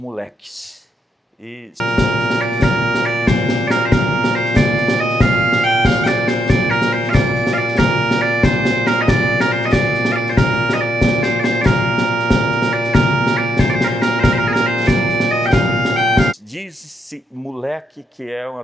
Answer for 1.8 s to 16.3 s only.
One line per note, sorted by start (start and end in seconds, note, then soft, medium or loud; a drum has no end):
1.80 16.33 A#2 medium
1.80 2.41 A#4 medium
1.87 snare soft
1.98 concert bass drum medium
1.98 snare loud
2.20 snare soft
2.30 snare medium
2.41 2.63 D5 medium
2.52 snare soft
2.62 3.06 A#4 medium
2.62 concert bass drum medium
2.62 snare medium
2.95 snare medium
3.06 3.28 D5 medium
3.27 3.68 C5 medium
3.27 concert bass drum medium
3.27 snare loud
3.49 snare medium
3.68 3.85 A#4 medium
3.68 3.71 D5 medium
3.68 snare medium
3.85 3.92 C5 medium
3.92 4.35 A#4 medium
3.92 concert bass drum medium
3.92 snare loud
4.24 snare medium
4.35 4.57 C5 medium
4.46 snare soft
4.56 5.00 D5 loud
4.56 concert bass drum medium
4.56 snare loud
4.78 snare soft
4.88 snare medium
5.00 5.21 D#5 loud
5.10 snare soft
5.20 5.64 F5 loud
5.20 concert bass drum medium
5.20 snare loud
5.53 snare medium
5.64 5.85 G5 loud
5.85 6.03 F5 loud
5.85 concert bass drum medium
5.85 snare loud
6.04 6.28 D5 medium
6.04 6.07 G5 medium
6.04 snare medium
6.28 6.50 C5 medium
6.28 snare medium
6.50 6.70 D5 loud
6.50 concert bass drum medium
6.50 snare loud
6.70 6.92 A#4 medium
6.82 snare medium
6.92 7.10 C5 medium
7.04 snare soft
7.10 7.14 F5 loud
7.14 7.53 D5 loud
7.14 concert bass drum medium
7.14 snare loud
7.36 snare soft
7.47 snare medium
7.53 7.58 F5 medium
7.58 7.78 D5 medium
7.68 snare soft
7.78 8.22 A#4 loud
7.78 concert bass drum medium
7.78 snare loud
8.11 snare medium
8.22 8.44 D5 medium
8.43 8.87 C5 medium
8.43 concert bass drum medium
8.43 snare loud
8.65 snare medium
8.87 9.01 A#4 medium
8.87 snare medium
9.01 9.08 D#5 medium
9.08 9.41 D5 loud
9.08 concert bass drum medium
9.08 snare loud
9.40 9.52 A#4 medium
9.40 snare medium
9.52 9.66 C5 medium
9.62 9.72 D#5 medium
9.62 snare soft
9.72 10.12 D5 medium
9.72 concert bass drum medium
9.72 snare loud
9.94 snare soft
10.05 snare medium
10.12 10.30 D5 medium
10.12 10.16 F5 medium
10.27 10.37 C5 medium
10.27 snare soft
10.37 10.74 A#4 medium
10.37 concert bass drum medium
10.37 snare medium
10.69 snare medium
10.74 10.80 D#5 medium
10.80 11.23 D5 medium
11.01 concert bass drum medium
11.01 snare loud
11.23 11.40 C5 medium
11.23 snare medium
11.40 11.44 D5 medium
11.44 11.62 C5 medium
11.44 snare medium
11.62 11.66 D5 medium
11.66 12.73 A#4 medium
11.66 concert bass drum medium
11.66 snare loud
11.98 snare medium
12.20 snare soft
12.30 concert bass drum medium
12.30 snare loud
12.52 snare soft
12.62 snare medium
12.73 12.94 D5 medium
12.84 snare soft
12.94 13.37 A#4 loud
12.94 concert bass drum medium
12.94 snare loud
13.27 snare medium
13.37 13.60 D5 medium
13.59 13.70 C5 loud
13.59 concert bass drum medium
13.59 snare loud
13.70 13.74 D5 medium
13.74 13.84 C5 medium
13.81 13.88 A#4 medium
13.81 snare medium
13.87 13.97 C5 medium
13.97 14.02 C5 medium
14.02 14.19 A#4 medium
14.02 snare medium
14.19 14.33 A#4 loud
14.19 14.23 C5 loud
14.24 concert bass drum medium
14.24 snare loud
14.33 14.38 C5 medium
14.38 14.47 A#4 loud
14.48 14.52 G#4 medium
14.52 14.66 A#4 medium
14.52 snare medium
14.66 14.87 C5 medium
14.77 snare soft
14.87 15.31 D5 loud
14.87 concert bass drum medium
14.87 snare loud
15.09 snare soft
15.20 snare medium
15.31 15.46 D#5 loud
15.42 15.52 G5 medium
15.42 snare soft
15.52 15.96 F5 loud
15.52 concert bass drum medium
15.52 snare loud
15.85 snare medium
15.96 16.18 G5 loud
16.17 16.33 F5 loud
16.17 concert bass drum medium
16.17 snare loud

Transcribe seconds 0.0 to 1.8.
moleques. E